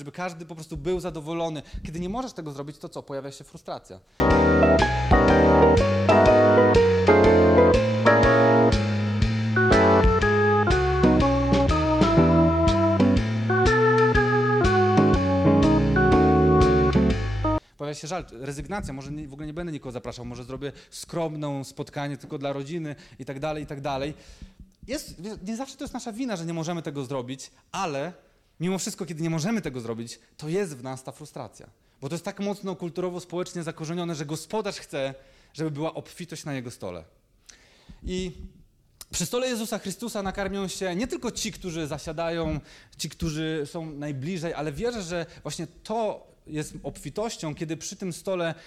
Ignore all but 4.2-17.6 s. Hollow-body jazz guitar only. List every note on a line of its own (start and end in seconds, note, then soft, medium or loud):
4.63 4.79 E5 medium
4.82 5.12 G#5 loud
5.12 5.29 F#5 medium
5.30 5.61 G5 medium
5.62 5.78 A#4 medium
5.80 6.08 C#5 medium
6.09 6.26 E5 loud
6.27 6.59 D#5 medium
6.58 6.75 B4 medium
6.76 7.07 A#4 medium
7.08 7.25 G#4 medium
7.26 7.57 A4 medium
7.58 7.74 B4 loud
7.75 8.06 C5 medium
8.07 8.23 D5 loud
8.25 9.19 C#5 medium
11.03 11.18 F#3 medium
11.03 11.18 B3 medium
11.03 11.19 D#4 medium
12.17 12.46 E3 medium
12.17 12.47 B3 medium
12.17 12.47 D4 medium
12.17 12.47 G4 medium
12.99 13.15 G3 medium
12.99 13.15 B3 medium
12.99 13.15 C#4 medium
14.97 15.12 D#3 medium
14.97 15.12 G#3 medium
14.97 15.13 C#4 medium
15.45 16.08 D#3 medium
15.45 16.09 G#3 medium
15.45 16.09 C#4 medium
16.12 16.87 D#3 medium
16.12 16.87 A3 medium
16.12 16.88 C#4 medium
16.12 16.88 F#4 medium
16.95 17.10 F#3 soft
16.95 17.10 A3 medium
16.95 17.10 C4 medium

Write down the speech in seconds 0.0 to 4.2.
żeby każdy po prostu był zadowolony. Kiedy nie możesz tego zrobić, to co? Pojawia się frustracja,